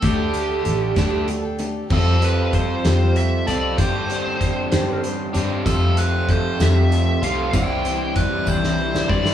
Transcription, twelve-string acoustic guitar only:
X:1
M:6/8
L:1/16
Q:3/8=64
K:Flyd
V:1 name="Twelve-string acoustic guitar"
[D,A,DGA] [DGA]2 [DGA] [A,DGA]2 [D,A,DGA] [DGA]2 [DGA] [A,DGA]2 | [F,G,CGA]2 [CGA]2 [G,CGA]2 [F,G,CGA]2 [G,CGA]2 [CGA]2 | [G,DGc]2 [DGc]2 [G,DGc]2 [G,DGc]2 [G,DGc]2 [DGc]2 | [F,G,CGA]2 [CGA]2 [G,CGA]2 [F,G,CGA]2 [G,CGA]2 [CGA]2 |
[C,E,G,DEc]2 [G,DEc]2 [G,DE]2 [C,E,G,DEc]2 [G,DEc]2 [G,DEc]2 |]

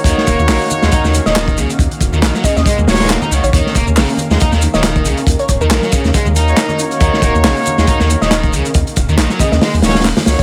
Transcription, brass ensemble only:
X:1
M:4/4
L:1/16
Q:"Swing 16ths" 1/4=138
K:Ebm
V:1 name="Brass ensemble"
[B,EGd]8- [B,EGd]3 [B,EGd] z4 | z8 z2 [B,EGd]2 z2 [B,EGd] z | z8 z3 [B,EGd] z4 | z8 z3 [B,EGd] z [B,EGd]3- |
[B,EGd]8- [B,EGd]3 [B,EGd] z4 | z8 z2 [B,EGd]2 z2 [B,EGd] z |]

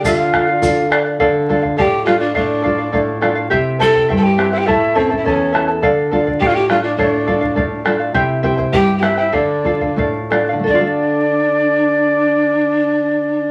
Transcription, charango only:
X:1
M:2/4
L:1/16
Q:1/4=104
K:Dm
V:1 name="Charango"
[Adf]2 [Adf] [df] [Adf]2 [Adf] [df] | [Adf]2 [Adf] [df] [Adf]2 [Adf] [df] | [Adf]2 [Adf] [df] [Adf]2 [Adf] [df] | [EGceg]2 [Eceg] [Ecg] [Eceg]2 [Eceg] [Ecg] |
[EA^cea]2 [EAea] [EAa] [EAea]2 [EAea] [EAa] | [Adf]2 [Adf] [df] [Adf]2 [Adf] [df] | [Adf]2 [Adf] [df] [Adf]2 [Adf] [df] | [EGceg]2 [Eceg] [Ecg] [Eceg]2 [Eceg] [Ecg] |
[Adf]2 [Adf] [df] [Adf]2 [Adf] [df] | [Adf]8- | [Adf]8 |]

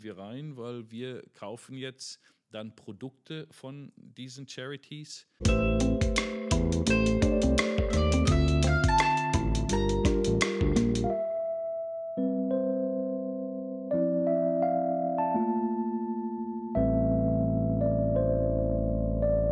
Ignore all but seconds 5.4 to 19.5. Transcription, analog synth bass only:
X:1
M:4/4
L:1/16
Q:"Swing 16ths" 1/4=85
K:Gmix
V:1 name="Analog synth bass" clef=bass
A,,,3 E,, z2 E,,2 A,,,2 z C,, z2 ^D,,2 | D,,3 A,,, z2 A,,,2 G,,,2 z A,,, z D,, _B,,,2 | z16 | z16 |
A,,,16 |]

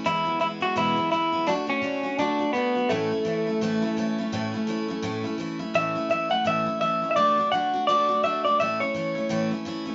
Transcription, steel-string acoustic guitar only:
X:1
M:4/4
L:1/8
Q:"Swing" 1/4=168
K:A
V:1 name="Steel-string acoustic guitar"
[E,,B,,E,G,B,E] [E,G,B,E] [E,G,B,E] [E,G,B,E] [E,,B,,E,G,B,E] [E,G,B,E] [E,G,B,E] [E,G,B,E] | [D,A,DF] [A,DF] [D,A,DF] [A,DF] [D,A,DF] [A,DF] [D,A,DF] [A,DF] | [A,,E,A,CE] [A,CE] [E,A,CE] [A,CE] [A,,E,A,CE] [A,CE] [E,A,CE] [A,CE] | [A,,E,A,CE] [A,CE] [E,A,CE] [A,CE] [A,,E,A,CE] [A,CE] [E,A,CE] [A,CE] |
[A,,E,A,CE] [A,CE] [E,A,CE] [A,CE] [A,,E,A,CE] [A,CE] [E,A,CE] [A,CE] | [D,A,DF] [A,DF] [D,A,DF] [A,DF] [D,A,DF] [A,DF] [D,A,DF] [A,DF] | [A,,E,A,CE] [A,CE] [E,A,CE] [A,CE] [A,,E,A,CE] [A,CE] [E,A,CE] [A,CE] |]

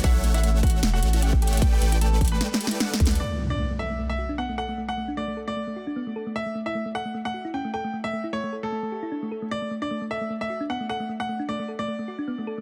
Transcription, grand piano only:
X:1
M:4/4
L:1/16
Q:"Swing 16ths" 1/4=152
K:Bm
V:1 name="Grand piano"
[Ee]2 z [Ee]2 z [Ff]2 z [Ff]2 z [Gg] z [Gg]2 | z [Gg]2 z [Aa]2 z [Bb]8 z | d2 z d2 z e2 z e2 z f z f2 | z f2 z d2 z d8 z |
e2 z e2 z f2 z f2 z g z g2 | z e2 z c2 z A8 z | d2 z d2 z e2 z e2 z f z f2 | z f2 z d2 z d8 z |]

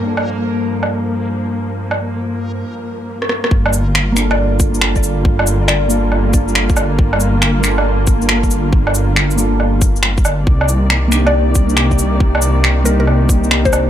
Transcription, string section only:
X:1
M:4/4
L:1/8
Q:"Swing 16ths" 1/4=138
K:Gm
V:1 name="String section" clef=bass
[G,,F,B,]8- | [G,,F,B,]8 | [G,B,F]8- | [G,B,F]8- |
[G,B,F]8- | [G,B,F]8 | [C,E,B,d]8- | [C,E,B,d]8 |]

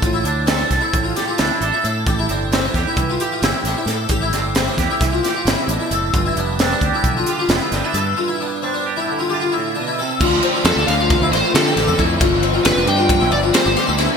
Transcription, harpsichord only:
X:1
M:9/8
L:1/16
Q:3/8=89
K:Gmix
V:1 name="Harpsichord"
F E D2 C D2 E2 F G F E2 D E A2 | G E D2 C D2 E2 F G F E2 D E A2 | G E D2 C D2 E2 F G F E2 D E A2 | F E D2 C D2 E2 F G F E2 D E A2 |
F E D2 C D2 E2 F G F E2 D E A2 | F2 C F2 D D F2 E D F2 G G A E2 | F2 C F2 D D F2 E D F2 G G A E2 |]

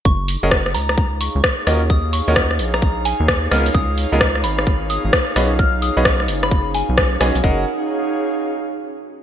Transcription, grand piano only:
X:1
M:4/4
L:1/16
Q:"Swing 16ths" 1/4=130
K:F#
V:1 name="Grand piano"
z3 [CFGAd] z8 z2 [CEFAd] z | z3 [CEFAd] z8 z2 [B,EGAd] z | z3 [B,EGAd] z8 z2 [CFGBd] z | z3 [CFGBd] z8 z2 [CFGBd] z |
[CFGAd]2 z12 z2 |]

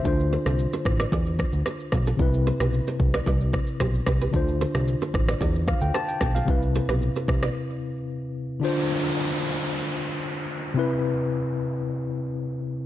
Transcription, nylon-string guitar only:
X:1
M:4/4
L:1/16
Q:1/4=112
K:Ddor
V:1 name="Nylon-string guitar"
z2 [Ac] [FA] z [Ac] z [Bd] [Ad]2 z2 [Ac] z [FA] [FA] | z2 [Ac] [GB] z [Ac] z [Bd] [Bd]2 z2 [Gc] z [GB] [GB] | z2 [Ac] [FA] z [Ac] z [Bd] [Ad]2 z2 [Ac] z [FA] [FA] | z2 [Ac] [GB] z [Ac] z [Bd] z8 |
z16 | z16 |]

